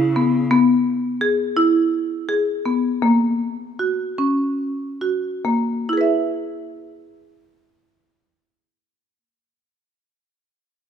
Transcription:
Already playing: C#3
0.16 B3
0.51 B3
1.21 G#4
1.57 E4
2.29 G#4
2.65 B3
3.02 A#3
3.79 F#4
4.18 C#4
5.01 F#4
5.45 A#3
5.89 E4 G#4
5.97 B4 E5

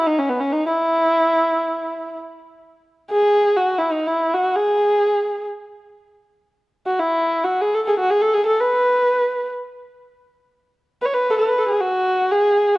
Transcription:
0.07 D#4
0.19 C#4
0.29 B3
0.40 C#4
0.53 D#4
0.67 E4
3.11 G#4
3.57 F#4
3.78 E4
3.92 D#4
4.07 E4
4.34 F#4
4.56 G#4
6.86 F#4
6.99 E4
7.44 F#4
7.61 G#4
7.74 A4
7.84 G#4 A4
7.99 F#4
8.10 G#4
8.21 A4
8.34 G#4
8.46 A4
8.61 B4
11.01 B4 C#5
11.14 B4
11.30 A4 B4
11.38 A4
11.46 B4
11.59 A4
11.69 G#4
11.81 F#4
12.32 G#4

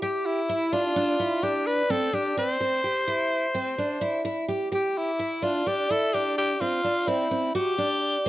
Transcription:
0.02 G4
0.26 E4
0.49 E4
0.73 D4 F4
0.96 D4
1.20 E4
1.43 D4 G4
1.67 B4
1.90 C4 A4
2.13 D4 G4
2.37 C4 C5
2.61 C4
2.84 G4
3.08 E4
3.55 C4
3.78 D4
4.01 E4
4.25 E4
4.48 G4
4.72 G4
4.97 E4
5.19 E4
5.42 D4 F4
5.66 D4 G4
5.90 E4 A4
6.14 D4 G4
6.38 G4
6.60 C4 F4
6.84 D4
7.07 C4 E4
7.31 C4
7.55 F#4 G4
7.78 D4

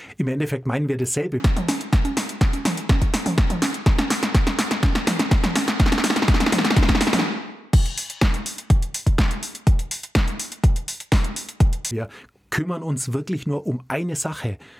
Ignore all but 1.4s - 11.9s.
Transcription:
1.44 kick, snare, closed hi-hat
1.56 closed hi-hat, mid tom
1.68 snare, open hi-hat, high conga
1.81 closed hi-hat
1.93 kick, snare, closed hi-hat
2.05 closed hi-hat, high conga
2.17 snare, open hi-hat
2.29 closed hi-hat
2.41 kick, snare, closed hi-hat
2.53 closed hi-hat, high conga
2.65 snare, open hi-hat, mid tom
2.77 closed hi-hat
2.89 kick, snare, closed hi-hat, high conga
3.02 kick, closed hi-hat
3.14 snare, open hi-hat
3.26 open hi-hat, mid tom, high conga
3.38 kick, snare, closed hi-hat
3.50 closed hi-hat, mid tom
3.62 snare, open hi-hat, high conga
3.74 closed hi-hat
3.86 kick, snare, closed hi-hat
3.98 snare, closed hi-hat, high conga
4.10 snare, open hi-hat
4.23 snare, closed hi-hat
4.34 kick, snare, closed hi-hat
4.47 snare, closed hi-hat, high conga
4.59 snare, open hi-hat
4.71 snare, closed hi-hat
4.83 kick, snare, closed hi-hat, high conga
4.95 snare, closed hi-hat
5.07 snare, open hi-hat, mid tom
5.19 snare, closed hi-hat, high conga
5.31 kick, snare, closed hi-hat
5.44 snare, closed hi-hat, mid tom
5.56 snare, open hi-hat, high conga
5.68 snare, closed hi-hat
5.80 kick, snare, closed hi-hat
5.86 snare
5.92 snare, closed hi-hat, high conga
5.98 snare
6.04 snare, open hi-hat
6.10 snare
6.16 snare, closed hi-hat
6.22 snare
6.28 kick, snare, closed hi-hat
6.34 snare
6.40 snare, closed hi-hat, high conga
6.46 snare
6.52 snare, open hi-hat, mid tom
6.58 snare
6.65 snare, closed hi-hat
6.70 snare
6.76 kick, snare, closed hi-hat, high conga
6.83 snare
6.89 kick, snare, closed hi-hat
6.95 snare
7.01 snare, open hi-hat
7.07 snare
7.13 snare, open hi-hat, mid tom, high conga
7.19 snare
7.73 kick, closed hi-hat, crash
7.86 closed hi-hat
7.98 open hi-hat
8.10 closed hi-hat
8.21 kick, snare, closed hi-hat
8.34 closed hi-hat
8.46 open hi-hat
8.58 closed hi-hat
8.70 kick, closed hi-hat
8.82 closed hi-hat
8.94 open hi-hat
9.06 kick, closed hi-hat
9.18 kick, snare, closed hi-hat
9.31 closed hi-hat
9.43 open hi-hat
9.55 closed hi-hat
9.67 kick, closed hi-hat
9.79 closed hi-hat
9.91 open hi-hat
10.03 closed hi-hat
10.15 kick, snare, closed hi-hat
10.28 closed hi-hat
10.39 open hi-hat
10.52 closed hi-hat
10.64 kick, closed hi-hat
10.76 closed hi-hat
10.88 open hi-hat
11.00 closed hi-hat
11.12 kick, snare, open hi-hat
11.24 closed hi-hat
11.36 open hi-hat
11.49 closed hi-hat
11.60 kick, closed hi-hat
11.73 closed hi-hat
11.85 open hi-hat

